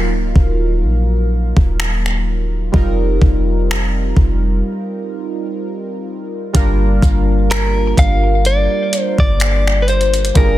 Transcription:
Already playing: 808-style bass D#1, synth keys F#3 A#3 D#4 F4 A#4 F5
0.14 808-style bass D1
0.36 808-style bass D#1, kick
0.83 808-style bass A#1
1.57 808-style bass D#1, kick
1.80 finger snap
2.06 finger snap
2.72 808-style bass F1, synth keys G3 C4 D#4 F4 A#4, kick
3.22 808-style bass F1, kick
3.71 finger snap
4.17 808-style bass F1, kick
6.53 808-style bass G1, synth keys G3 A#3 D4 F4 A#4, kick, closed hi-hat
7.02 808-style bass G1, synth pluck F5, kick, closed hi-hat
7.51 clean electric guitar A#4, finger snap, closed hi-hat
7.97 808-style bass G1, clean electric guitar F5, kick, closed hi-hat
8.45 clean electric guitar D5, closed hi-hat
8.93 closed hi-hat
9.02 clean electric guitar C5
9.18 808-style bass G1, clean electric guitar D5, kick
9.40 finger snap, closed hi-hat
9.67 finger snap
9.82 clean electric guitar B4
9.88 synth pluck C5, clean electric guitar C5, closed hi-hat
10.01 closed hi-hat
10.14 closed hi-hat
10.25 closed hi-hat
10.34 808-style bass G1, synth keys G3 A#3 D4 F4 G#4, clean electric guitar A#4, kick, closed hi-hat
10.44 synth keys A#4

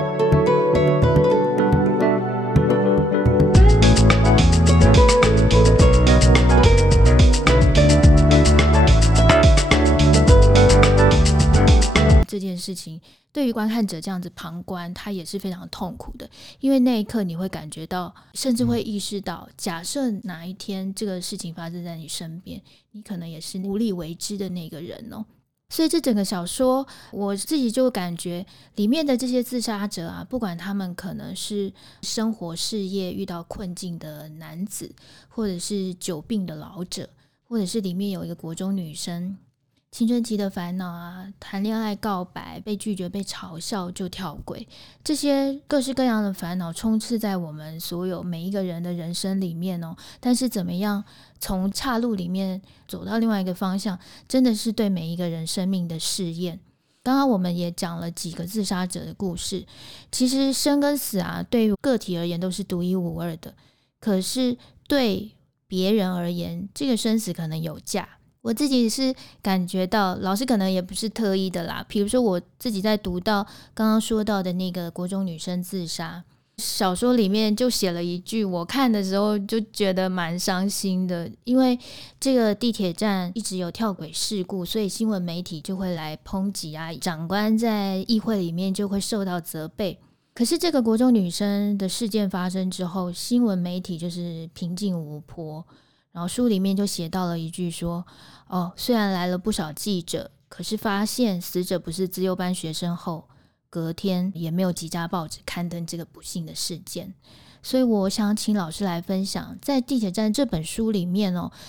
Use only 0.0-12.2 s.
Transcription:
Already playing: analog synth pad D3 F#3 E4 C#5
0.19 nylon-string guitar A4
0.31 tine electric piano D3 D4 F#4 C#5 E5, high conga
0.46 kalimba F#4, nylon-string guitar B4
0.72 tine electric piano D3 D4 F#4 C#5 E5, nylon-string guitar C#5, high conga
0.88 high bongo
1.02 nylon-string guitar B4, kalimba D5, low conga
1.15 tine electric piano G3 D4 F#4 A4 B4, high conga
1.24 nylon-string guitar B4
1.30 analog synth pad B2 G3 A4 F#5, kalimba F#4, nylon-string guitar A4
1.44 high bongo
1.57 tine electric piano G3 D4 F#4 A4 B4, high bongo
1.73 high conga
1.86 kalimba G4
1.99 tine electric piano G3 D4 F#4 A4 E5, high bongo
2.55 tine electric piano G3 D4 F#4 A4 B4, high conga
2.69 tine electric piano G3 D4 F#4 A4 D5, kalimba B4, high bongo
2.83 tine electric piano G3 D4 F#4 A4 B4
2.98 high conga
3.12 tine electric piano G3 D4 F#4 A4 B4
3.26 kalimba F#4, low conga
3.40 high conga
3.55 fingered electric bass A1, analog synth pad B2 A3 C#4 G#4, nylon-string guitar G#4, kick, shaker
3.69 shaker
3.81 tine electric piano A3 E4 G#4 B4 C#5, open hi-hat
3.96 fingered electric bass A1, shaker
4.10 cross-stick, shaker
4.23 tine electric piano A3 E4 G#4 B4 F#5, shaker
4.38 fingered electric bass E2, kick, open hi-hat
4.52 shaker
4.67 nylon-string guitar C#5, shaker
4.79 fingered electric bass A1, tine electric piano A3 E4 G#4 B4 C#5, shaker
4.94 nylon-string guitar B4, kick, open hi-hat
5.09 cross-stick, shaker
5.21 fingered electric bass A1, tine electric piano A3 E4 G#4 B4 C#5, nylon-string guitar A4, cross-stick, shaker
5.37 shaker
5.51 fingered electric bass A1, nylon-string guitar B4, open hi-hat
5.64 tine electric piano B3 F#4 A#4 C#5 D#5, shaker
5.78 fingered electric bass B1, analog synth pad C#3 B3 D#4 A#4, nylon-string guitar C#5, kick, shaker
5.93 shaker
6.06 tine electric piano B3 F#4 A#4 C#5 D#5, open hi-hat
6.21 fingered electric bass B1, shaker
6.35 cross-stick, shaker
6.48 tine electric piano B3 F#4 A#4 C#5 G#5, shaker
6.58 nylon-string guitar B4
6.63 fingered electric bass F#1, nylon-string guitar A#4, kick, open hi-hat
6.78 shaker
6.91 kick, shaker
7.04 fingered electric bass B1, tine electric piano B3 F#4 A#4 C#5 D#5, shaker
7.19 kick, open hi-hat
7.33 shaker
7.46 fingered electric bass B1, tine electric piano D3 D4 F#4 C#5 E5, cross-stick, shaker
7.50 nylon-string guitar B4
7.61 kick, shaker
7.75 fingered electric bass D2, analog synth pad D3 E4 F#4 E5, nylon-string guitar D5, open hi-hat
7.88 tine electric piano D3 D4 F#4 D5 E5, shaker
8.03 fingered electric bass D2, kick, shaker
8.17 shaker
8.30 tine electric piano D3 D4 F#4 D5 E5, open hi-hat
8.45 fingered electric bass D2, shaker
8.59 cross-stick, shaker
8.73 tine electric piano D3 D4 F#4 C#5 A5, shaker
8.87 fingered electric bass A1, kick, open hi-hat
9.02 shaker
9.15 nylon-string guitar E5, shaker
9.28 fingered electric bass D2, tine electric piano D3 D4 F#4 C#5 E5, shaker
9.43 kick, open hi-hat
9.57 cross-stick, shaker
9.71 fingered electric bass D2, tine electric piano D3 D4 F#4 C#5 E5, cross-stick, shaker
9.86 shaker
9.99 fingered electric bass D2, open hi-hat
10.13 tine electric piano G3 D4 A4 B4 E5, shaker
10.27 fingered electric bass G1, analog synth pad A3 B3 G4, nylon-string guitar B4, kick, shaker
10.42 shaker
10.54 tine electric piano G3 D4 A4 B4 F#5, open hi-hat
10.70 fingered electric bass G1, shaker
10.83 cross-stick, shaker
10.96 tine electric piano G3 D4 A4 B4 A5, shaker
11.11 fingered electric bass D2, kick, open hi-hat
11.26 shaker
11.40 kick, shaker
11.53 fingered electric bass G1, tine electric piano G3 D4 A4 B4 F#5, shaker
11.68 kick, open hi-hat
11.82 shaker
11.95 fingered electric bass D2, tine electric piano G3 D4 A4 B4 E5, cross-stick, shaker
12.09 kick, shaker

